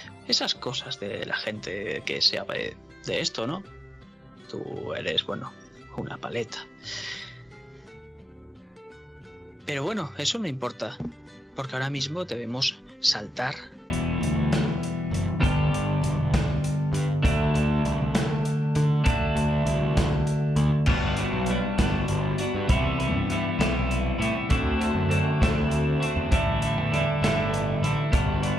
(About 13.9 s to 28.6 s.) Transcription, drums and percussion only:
13.93 closed hi-hat
14.23 closed hi-hat
14.52 snare, closed hi-hat
14.83 closed hi-hat
15.14 closed hi-hat
15.43 kick, closed hi-hat
15.74 closed hi-hat
16.04 closed hi-hat
16.34 kick, snare, closed hi-hat
16.64 closed hi-hat
16.94 closed hi-hat
17.25 kick, closed hi-hat
17.55 closed hi-hat
17.85 closed hi-hat
18.15 snare, closed hi-hat
18.45 closed hi-hat
18.75 closed hi-hat
19.06 kick, closed hi-hat
19.37 closed hi-hat
19.67 closed hi-hat
19.97 kick, snare, closed hi-hat
20.27 closed hi-hat
20.56 closed hi-hat
20.86 kick, crash
21.17 closed hi-hat
21.46 closed hi-hat
21.78 kick, snare, closed hi-hat
22.08 closed hi-hat
22.38 closed hi-hat
22.69 kick, closed hi-hat
23.00 closed hi-hat
23.30 closed hi-hat
23.61 snare, closed hi-hat
23.91 closed hi-hat
24.22 closed hi-hat
24.50 kick, closed hi-hat
24.81 closed hi-hat
25.11 closed hi-hat
25.42 kick, snare, closed hi-hat
25.71 closed hi-hat
26.03 closed hi-hat
26.32 kick, closed hi-hat
26.62 closed hi-hat
26.94 closed hi-hat
27.24 snare, closed hi-hat
27.54 closed hi-hat
27.84 closed hi-hat
28.13 kick, closed hi-hat
28.43 closed hi-hat

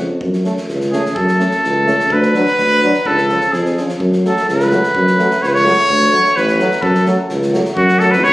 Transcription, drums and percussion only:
0.21 kick
0.33 snare
0.45 snare
0.57 snare
0.69 snare
0.81 snare
0.93 snare
1.06 snare
1.16 kick
1.28 snare
1.40 snare
1.51 snare
1.64 snare
1.87 snare
2.00 snare
2.10 kick
2.23 snare
2.34 snare
2.46 snare
2.58 snare
2.70 snare
2.82 snare
2.94 snare
3.05 kick
3.18 snare
3.29 snare
3.41 snare
3.53 snare
3.65 snare
3.77 snare
3.89 snare
4.00 kick
4.13 snare
4.25 snare
4.37 snare
4.49 snare
4.60 snare
4.71 snare
4.83 snare
4.95 kick
5.07 snare
5.19 snare
5.31 snare
5.43 snare
5.55 snare
5.67 snare
5.78 snare
5.89 kick
6.02 snare
6.13 snare
6.25 snare
6.36 snare
6.47 snare
6.59 snare
6.71 snare
6.83 kick
6.95 snare
7.06 snare
7.29 snare
7.42 snare
7.54 snare
7.65 snare
7.77 kick
7.88 snare
8.00 snare
8.13 snare
8.24 snare

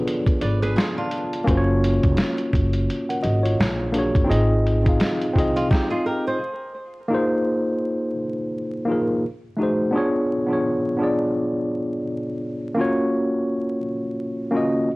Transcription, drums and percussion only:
0.08 closed hi-hat
0.27 kick, closed hi-hat
0.41 closed hi-hat
0.63 closed hi-hat
0.78 snare, closed hi-hat
1.11 closed hi-hat
1.33 closed hi-hat
1.47 kick, closed hi-hat
1.84 closed hi-hat
2.03 kick, closed hi-hat
2.17 snare, closed hi-hat
2.38 closed hi-hat
2.53 kick, closed hi-hat
2.73 closed hi-hat
2.90 closed hi-hat
3.10 closed hi-hat
3.24 closed hi-hat
3.46 closed hi-hat
3.61 snare, closed hi-hat
3.94 closed hi-hat
4.15 kick, closed hi-hat
4.31 closed hi-hat
4.67 closed hi-hat
4.86 kick, closed hi-hat
5.00 snare, closed hi-hat
5.22 closed hi-hat
5.36 kick, closed hi-hat
5.57 closed hi-hat
5.71 kick, snare

